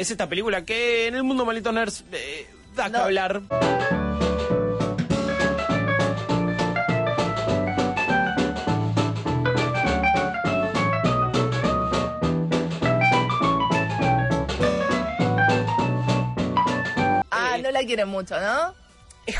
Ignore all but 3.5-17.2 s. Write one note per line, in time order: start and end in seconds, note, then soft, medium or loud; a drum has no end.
3.50 3.79 E1 medium
3.50 3.60 C#5 medium
3.50 3.63 E5 medium
3.61 3.72 E3 medium
3.61 3.72 G3 medium
3.61 3.72 C#4 medium
3.61 3.72 E4 medium
3.61 3.79 G4 medium
3.61 3.73 A4 medium
3.61 3.80 B4 medium
3.61 snare medium
3.61 hi-hat pedal medium
3.79 3.91 A4 medium
3.79 3.93 C#5 medium
3.79 snare soft
3.90 4.39 D2 loud
3.90 4.11 D3 medium
3.90 4.11 F#3 medium
3.90 4.11 A3 medium
3.90 4.11 D4 medium
3.90 4.11 F#4 medium
3.90 4.11 B4 medium
3.90 4.77 B4 medium
3.90 4.78 B4 medium
3.90 brush sweep medium
3.90 kick soft
3.95 4.78 D5 medium
4.20 4.32 D3 medium
4.20 4.32 F#3 medium
4.20 4.32 A3 medium
4.20 4.32 D4 medium
4.20 4.32 F#4 medium
4.20 4.32 B4 medium
4.20 snare medium
4.20 hi-hat pedal medium
4.38 snare soft
4.50 4.98 A1 medium
4.50 4.70 D3 medium
4.50 4.70 F#3 medium
4.50 4.70 A3 medium
4.50 4.70 D4 medium
4.50 4.70 F#4 medium
4.50 4.71 B4 medium
4.50 brush sweep soft
4.50 kick soft
4.79 4.91 D3 medium
4.79 4.91 F#3 medium
4.79 4.91 A3 medium
4.79 4.91 D4 medium
4.79 4.91 F#4 medium
4.79 4.91 B4 medium
4.79 hi-hat pedal medium
4.79 high tom soft
4.98 high tom medium
5.10 5.57 D2 medium
5.10 5.30 D3 medium
5.10 5.30 F#3 medium
5.10 5.30 A3 medium
5.10 5.30 C#4 medium
5.10 5.30 F#4 medium
5.10 brush sweep soft
5.10 kick medium
5.10 snare soft
5.10 crash medium
5.28 5.56 C#5 medium
5.39 5.51 D3 medium
5.39 5.51 F#3 medium
5.39 5.51 A3 medium
5.39 5.51 C#4 medium
5.39 5.52 F#4 medium
5.39 kick soft
5.39 snare medium
5.39 hi-hat pedal medium
5.58 5.70 E5 medium
5.58 snare soft
5.69 6.17 A1 medium
5.69 5.89 D3 medium
5.69 5.89 F#3 medium
5.69 5.89 A3 medium
5.69 5.89 C#4 medium
5.69 5.89 F#4 medium
5.69 brush sweep soft
5.69 kick soft
5.69 snare soft
5.73 5.87 D5 medium
5.88 5.99 C#5 medium
5.98 6.10 D3 medium
5.98 6.10 F#3 medium
5.98 6.10 A3 medium
5.98 6.10 C#4 medium
5.98 6.10 F#4 medium
5.98 6.44 D5 medium
5.98 kick soft
5.98 snare medium
5.98 hi-hat pedal medium
6.17 snare soft
6.29 6.77 A#1 medium
6.29 6.49 D3 medium
6.29 6.49 F3 medium
6.29 6.49 A#3 medium
6.29 6.49 D4 medium
6.29 6.49 A4 medium
6.29 brush sweep medium
6.29 kick soft
6.29 snare soft
6.48 6.75 D5 medium
6.58 6.70 D3 medium
6.58 6.70 F3 medium
6.58 6.70 A#3 medium
6.58 6.70 D4 medium
6.58 6.70 A4 medium
6.58 kick soft
6.58 snare medium
6.58 hi-hat pedal medium
6.76 6.88 F5 loud
6.88 7.14 A#1 medium
6.88 7.08 D3 medium
6.88 7.08 F3 medium
6.88 7.08 A#3 medium
6.88 7.08 D4 medium
6.88 7.09 A4 medium
6.88 7.07 E5 medium
6.88 brush sweep medium
6.88 kick soft
6.88 snare soft
7.07 7.18 D5 loud
7.17 7.43 A1 medium
7.17 7.29 D3 medium
7.17 7.29 F3 medium
7.17 7.29 A#3 medium
7.17 7.29 D4 medium
7.17 7.29 A4 medium
7.17 7.67 E5 medium
7.17 kick soft
7.17 snare medium
7.17 hi-hat pedal medium
7.36 snare soft
7.47 7.96 G1 loud
7.47 7.67 D3 medium
7.47 7.67 F#3 medium
7.47 7.67 B3 medium
7.47 7.68 D4 medium
7.47 7.68 G4 medium
7.47 brush sweep medium
7.47 kick soft
7.47 snare soft
7.67 7.94 F#5 medium
7.77 7.88 D3 medium
7.77 7.88 F#3 medium
7.77 7.88 B3 medium
7.77 7.89 D4 medium
7.77 7.89 G4 medium
7.77 kick soft
7.77 snare medium
7.77 hi-hat pedal soft
7.96 8.08 A5 loud
7.96 snare soft
8.07 8.55 D2 medium
8.07 8.27 D3 medium
8.07 8.27 F#3 medium
8.07 8.28 B3 medium
8.07 8.27 D4 medium
8.07 8.28 G4 medium
8.07 8.26 G5 medium
8.07 brush sweep medium
8.07 kick soft
8.07 snare soft
8.26 8.37 F#5 medium
8.36 8.48 D3 medium
8.36 8.48 F#3 medium
8.36 8.48 B3 medium
8.36 8.48 D4 medium
8.36 8.48 G4 medium
8.36 8.83 F#5 medium
8.36 kick soft
8.36 snare medium
8.36 hi-hat pedal medium
8.55 snare soft
8.66 9.15 A1 loud
8.66 8.86 D3 medium
8.66 8.87 G3 medium
8.66 8.86 D4 medium
8.66 8.87 E4 medium
8.66 8.87 A4 medium
8.66 brush sweep medium
8.66 kick soft
8.66 snare soft
8.96 9.07 D3 medium
8.96 9.08 G3 medium
8.96 9.08 D4 medium
8.96 9.08 E4 medium
8.96 9.08 A4 medium
8.96 kick soft
8.96 snare medium
8.96 hi-hat pedal medium
9.15 snare soft
9.25 9.74 E1 medium
9.25 9.45 D3 medium
9.25 9.46 G3 medium
9.25 9.46 D4 medium
9.25 9.46 E4 medium
9.25 9.46 A4 medium
9.25 brush sweep soft
9.25 kick soft
9.25 snare soft
9.46 9.56 B4 medium
9.54 9.66 D3 medium
9.54 9.66 G3 medium
9.54 9.66 D4 medium
9.54 9.66 E4 medium
9.54 9.66 A4 medium
9.54 9.74 D5 medium
9.54 kick soft
9.54 snare medium
9.54 hi-hat pedal medium
9.74 9.86 G5 loud
9.74 snare soft
9.83 10.33 D2 medium
9.83 10.04 D3 medium
9.83 10.04 F#3 medium
9.83 10.04 A3 medium
9.83 10.04 C#4 medium
9.83 10.04 F#4 medium
9.83 10.03 F#5 loud
9.83 brush sweep medium
9.83 kick soft
9.83 snare medium
10.03 10.15 G5 loud
10.14 10.26 D3 medium
10.14 10.25 F#3 medium
10.14 10.26 A3 medium
10.14 10.26 C#4 medium
10.14 10.26 F#4 medium
10.14 10.33 F#5 medium
10.14 kick soft
10.14 snare medium
10.14 hi-hat pedal medium
10.34 10.45 F5 medium
10.44 10.70 G1 medium
10.44 10.64 D3 medium
10.44 10.64 F#3 medium
10.44 10.64 A3 medium
10.44 10.64 C#4 medium
10.44 10.64 F#4 medium
10.44 10.64 E5 medium
10.44 brush sweep medium
10.44 kick soft
10.44 snare soft
10.63 10.74 A4 medium
10.74 10.99 A1 medium
10.74 10.86 D3 medium
10.74 10.86 F#3 medium
10.74 10.86 A3 medium
10.74 10.86 C#4 medium
10.74 10.86 F#4 medium
10.74 10.93 C#5 medium
10.74 kick soft
10.74 snare medium
10.74 hi-hat pedal medium
10.93 11.04 E5 loud
11.03 11.28 B1 medium
11.03 11.23 B2 medium
11.03 11.24 F#3 medium
11.03 11.24 A3 medium
11.03 11.24 D#4 medium
11.03 11.24 F#4 medium
11.03 11.22 D#5 medium
11.03 brush sweep soft
11.03 kick soft
11.03 snare medium
11.22 11.34 F#4 medium
11.33 11.59 B1 medium
11.33 11.45 B2 medium
11.33 11.45 F#3 medium
11.33 11.45 A3 medium
11.33 11.45 D#4 medium
11.33 11.45 F#4 medium
11.33 11.52 A4 medium
11.33 kick soft
11.33 snare medium
11.33 hi-hat pedal medium
11.51 11.65 C#5 medium
11.51 snare soft
11.63 11.89 C#2 medium
11.63 11.83 B2 medium
11.63 11.83 F#3 medium
11.63 11.83 A3 medium
11.63 11.83 D#4 medium
11.63 11.84 F#4 medium
11.63 12.24 D#5 medium
11.63 brush sweep medium
11.63 kick soft
11.63 snare soft
11.91 12.18 D#2 medium
11.91 12.03 B2 medium
11.91 12.03 F#3 medium
11.91 12.04 A3 medium
11.91 12.03 D#4 medium
11.91 12.04 F#4 medium
11.91 kick soft
11.91 snare medium
11.91 hi-hat pedal medium
12.22 12.70 E2 medium
12.22 12.42 E3 medium
12.22 12.42 B3 medium
12.22 12.42 D4 medium
12.22 12.43 G4 medium
12.22 brush sweep soft
12.22 kick soft
12.22 snare soft
12.51 12.63 E3 medium
12.51 12.63 B3 medium
12.51 12.63 D4 medium
12.51 12.63 G4 medium
12.51 kick soft
12.51 snare medium
12.51 hi-hat pedal medium
12.70 snare soft
12.81 13.29 B1 loud
12.81 13.01 E3 medium
12.81 13.02 B3 medium
12.81 13.02 D4 medium
12.81 13.02 G4 medium
12.81 brush sweep medium
12.81 kick soft
12.81 snare soft
12.86 13.01 E5 medium
13.01 13.12 G5 loud
13.11 13.22 E3 medium
13.11 13.23 B3 medium
13.11 13.23 D4 medium
13.11 13.23 G4 medium
13.11 13.29 B5 loud
13.11 kick soft
13.11 snare medium
13.11 hi-hat pedal medium
13.30 13.41 D6 loud
13.30 snare soft
13.40 13.65 A1 loud
13.40 13.61 E3 medium
13.40 13.61 G3 medium
13.40 13.61 C#4 medium
13.40 13.61 E4 medium
13.40 13.61 A4 medium
13.40 13.60 C#6 loud
13.40 brush sweep medium
13.40 kick soft
13.40 snare soft
13.60 13.71 B5 loud
13.70 13.96 A1 medium
13.70 13.81 E3 medium
13.70 13.82 G3 medium
13.70 13.82 C#4 medium
13.70 13.82 E4 medium
13.70 13.82 A4 medium
13.70 kick soft
13.70 snare medium
13.70 hi-hat pedal medium
13.75 13.90 A5 medium
13.89 14.04 G#5 loud
13.89 snare soft
13.99 14.26 B1 medium
13.99 14.19 E3 medium
13.99 14.19 G3 medium
13.99 14.20 C#4 medium
13.99 14.20 E4 medium
13.99 14.20 A4 medium
13.99 brush sweep soft
13.99 kick soft
13.99 snare medium
14.04 14.20 G5 medium
14.19 14.26 C#5 loud
14.30 14.56 C#2 medium
14.30 14.41 E3 medium
14.30 14.41 G3 medium
14.30 14.41 C#4 medium
14.30 14.41 E4 medium
14.30 14.41 A4 medium
14.30 hi-hat pedal medium
14.48 snare medium
14.59 15.08 D2 loud
14.59 14.79 D3 medium
14.59 14.79 F#3 medium
14.59 14.80 B3 medium
14.59 14.80 F#4 medium
14.59 14.80 B4 medium
14.59 14.79 D5 medium
14.59 brush sweep medium
14.59 kick medium
14.59 snare medium
14.59 crash medium
14.81 14.91 C#5 medium
14.88 15.00 D3 medium
14.88 15.00 F#3 medium
14.88 15.00 B3 medium
14.88 15.00 F#4 medium
14.88 15.01 B4 medium
14.88 kick soft
14.88 snare medium
14.88 hi-hat pedal medium
14.93 15.08 E5 medium
15.08 15.20 F5 medium
15.19 15.67 A1 loud
15.19 15.39 D3 medium
15.19 15.39 F#3 medium
15.19 15.39 B3 medium
15.19 15.39 F#4 medium
15.19 15.40 B4 medium
15.19 15.37 F#5 medium
15.19 brush sweep medium
15.19 kick soft
15.19 snare soft
15.38 15.49 G5 loud
15.47 15.59 D3 medium
15.47 15.59 F#3 medium
15.47 15.60 B3 medium
15.47 15.60 F#4 medium
15.47 15.60 B4 medium
15.47 15.68 A5 loud
15.47 kick soft
15.47 snare medium
15.47 hi-hat pedal medium
15.67 15.79 A#5 loud
15.67 snare soft
15.78 16.26 B1 medium
15.78 15.98 B2 medium
15.78 15.98 F#3 medium
15.78 15.98 A3 medium
15.78 15.98 D4 medium
15.78 15.98 F#4 medium
15.78 16.24 A5 loud
15.78 brush sweep medium
15.78 kick soft
15.78 snare medium
16.07 16.19 B2 medium
16.07 16.19 F#3 medium
16.07 16.19 A3 medium
16.07 16.19 D4 medium
16.07 16.19 F#4 medium
16.07 kick soft
16.07 snare medium
16.07 hi-hat pedal medium
16.37 16.85 F#2 medium
16.37 16.57 B2 medium
16.37 16.57 F#3 medium
16.37 16.57 A3 medium
16.37 16.57 D4 medium
16.37 16.57 F#4 medium
16.37 brush sweep medium
16.37 kick soft
16.37 snare soft
16.57 16.68 B5 loud
16.66 16.77 B2 medium
16.66 16.78 F#3 medium
16.66 16.78 A3 medium
16.66 16.78 D4 medium
16.66 16.78 F#4 medium
16.66 kick soft
16.66 snare medium
16.66 hi-hat pedal medium
16.70 16.97 A5 medium
16.85 snare soft
16.96 17.22 G1 loud
16.96 17.16 D3 medium
16.96 17.16 F#3 medium
16.96 17.17 B3 medium
16.96 17.17 D4 medium
16.96 17.17 G4 medium
16.96 17.22 G5 loud
16.96 brush sweep medium
16.96 kick soft
16.96 snare soft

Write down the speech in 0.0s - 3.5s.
Es esta película que en el mundo malito nerds eh, da que hablar.